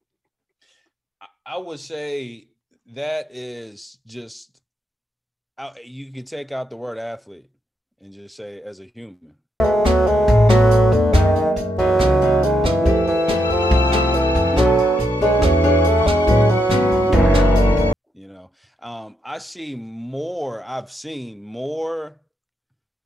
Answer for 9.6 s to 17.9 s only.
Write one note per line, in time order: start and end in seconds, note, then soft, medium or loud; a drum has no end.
9.60 10.26 D3 medium
9.60 9.70 B3 medium
9.60 9.70 F#4 medium
9.60 11.09 F#4 soft
9.60 11.11 B4 soft
9.60 11.12 E5 medium
9.60 11.10 A5 soft
9.60 closed hi-hat soft
9.65 9.87 G#3 medium
9.84 10.25 D2 medium
9.84 10.09 F#3 medium
9.84 10.27 A3 soft
9.84 10.28 B3 medium
9.84 10.28 F#4 medium
9.84 cross-stick medium
9.84 closed hi-hat soft
10.06 10.49 G#3 loud
10.06 kick soft
10.06 closed hi-hat soft
10.28 10.88 A1 loud
10.28 11.12 A2 medium
10.28 kick medium
10.28 closed hi-hat soft
10.49 10.94 F#3 loud
10.49 11.10 A3 medium
10.49 11.10 B3 medium
10.49 11.11 F#4 medium
10.49 cross-stick medium
10.49 closed hi-hat soft
10.71 closed hi-hat soft
10.92 11.12 E2 medium
10.92 11.15 D3 medium
10.92 kick soft
10.92 closed hi-hat soft
11.13 11.33 F#2 medium
11.13 11.97 F#2 medium
11.13 11.51 D#3 medium
11.13 11.75 A#3 medium
11.13 11.75 D#4 soft
11.13 12.81 G#4 soft
11.13 12.82 A#4 soft
11.13 12.83 D#5 soft
11.13 kick medium
11.13 cross-stick medium
11.13 closed hi-hat soft
11.35 closed hi-hat soft
11.56 11.96 F#2 medium
11.56 closed hi-hat soft
11.78 12.18 E3 medium
11.78 12.46 F#3 loud
11.78 12.18 A#3 medium
11.78 12.18 D#4 medium
11.78 kick soft
11.78 closed hi-hat soft
11.99 12.60 C#2 loud
11.99 12.83 C#3 medium
11.99 kick medium
11.99 cross-stick medium
11.99 closed hi-hat soft
12.21 12.82 E3 medium
12.21 12.82 A#3 medium
12.21 12.83 D#4 medium
12.21 closed hi-hat soft
12.43 12.67 G#3 medium
12.43 closed hi-hat soft
12.64 12.84 F#2 medium
12.64 13.07 E3 medium
12.64 kick soft
12.64 cross-stick medium
12.64 closed hi-hat soft
12.82 13.05 F2 medium
12.82 13.13 A3 medium
12.82 14.51 E4 soft
12.82 14.52 G4 soft
12.82 14.53 A4 soft
12.82 15.40 A4 medium
12.82 14.55 G5 medium
12.82 14.55 E6 medium
12.82 kick medium
12.82 closed hi-hat soft
12.87 13.13 E4 soft
12.87 13.13 G4 medium
12.87 14.54 C5 soft
13.07 13.53 E3 medium
13.07 closed hi-hat soft
13.28 13.68 F2 medium
13.28 13.89 A3 medium
13.28 13.89 E4 medium
13.28 13.89 G4 medium
13.28 cross-stick medium
13.28 closed hi-hat soft
13.50 14.16 F3 medium
13.50 kick soft
13.50 closed hi-hat soft
13.71 14.31 C2 loud
13.71 14.55 C3 medium
13.71 kick medium
13.71 closed hi-hat soft
13.92 14.53 A3 medium
13.92 14.53 E4 medium
13.92 14.53 G4 medium
13.92 cross-stick medium
13.92 closed hi-hat soft
14.14 14.59 E3 medium
14.14 closed hi-hat soft
14.35 14.55 F2 medium
14.35 kick soft
14.35 closed hi-hat soft
14.53 14.76 B1 medium
14.53 15.40 B3 medium
14.53 15.38 D4 soft
14.53 15.17 D4 medium
14.53 16.26 D4 medium
14.53 15.40 F#4 soft
14.53 17.11 C#6 medium
14.53 kick medium
14.53 cross-stick medium
14.53 closed hi-hat soft
14.57 15.00 F#3 medium
14.57 15.17 A4 medium
14.57 15.41 A4 soft
14.57 15.18 C#5 medium
14.57 15.42 C#5 medium
14.78 closed hi-hat soft
14.99 15.39 B1 medium
14.99 closed hi-hat soft
15.21 15.46 G#3 medium
15.21 15.60 D4 medium
15.21 15.60 G#4 medium
15.21 15.60 C#5 medium
15.21 kick soft
15.21 closed hi-hat soft
15.39 16.02 E2 loud
15.39 16.25 E3 medium
15.39 16.24 D4 medium
15.39 16.25 F#4 soft
15.39 16.27 G#4 medium
15.39 17.11 F#5 medium
15.39 kick medium
15.39 cross-stick medium
15.39 closed hi-hat soft
15.43 15.89 E3 medium
15.43 16.26 G#4 soft
15.43 16.27 C#5 medium
15.63 16.24 D4 medium
15.63 16.24 G#4 medium
15.63 16.24 C#5 medium
15.63 closed hi-hat soft
15.84 16.08 A3 medium
15.84 closed hi-hat soft
16.06 16.26 E2 medium
16.06 16.52 G#3 medium
16.06 kick soft
16.06 cross-stick medium
16.06 closed hi-hat soft
16.26 16.47 A1 medium
16.26 16.55 F#3 medium
16.26 16.55 B3 soft
16.26 16.56 C#4 medium
16.26 17.10 E4 soft
16.26 17.11 F#4 soft
16.26 17.12 B4 medium
16.26 kick medium
16.26 closed hi-hat soft
16.30 17.12 B4 soft
16.30 17.14 C#5 medium
16.49 17.17 F#3 medium
16.49 closed hi-hat soft
16.69 17.10 G#1 medium
16.69 16.99 F#3 medium
16.69 16.99 B3 medium
16.69 16.99 C#4 medium
16.69 cross-stick medium
16.69 closed hi-hat soft
16.92 kick soft
16.92 closed hi-hat soft
17.10 17.73 F#1 loud
17.10 17.93 F#2 medium
17.10 17.31 E3 medium
17.10 17.31 A#3 medium
17.10 17.93 D4 medium
17.10 17.93 E4 soft
17.10 17.93 A#4 soft
17.10 kick medium
17.10 closed hi-hat soft
17.14 17.59 E3 medium
17.14 17.31 D4 medium
17.14 17.93 A#4 medium
17.14 17.93 C#5 medium
17.14 17.93 E5 medium
17.14 17.93 C#6 medium
17.34 17.93 E3 medium
17.34 17.93 A#3 medium
17.34 17.93 D4 medium
17.34 cross-stick medium
17.34 closed hi-hat soft
17.55 17.93 D3 medium
17.55 closed hi-hat soft
17.77 17.93 F#1 medium
17.77 kick soft
17.77 closed hi-hat soft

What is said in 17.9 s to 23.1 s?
you know um, i see more i've seen more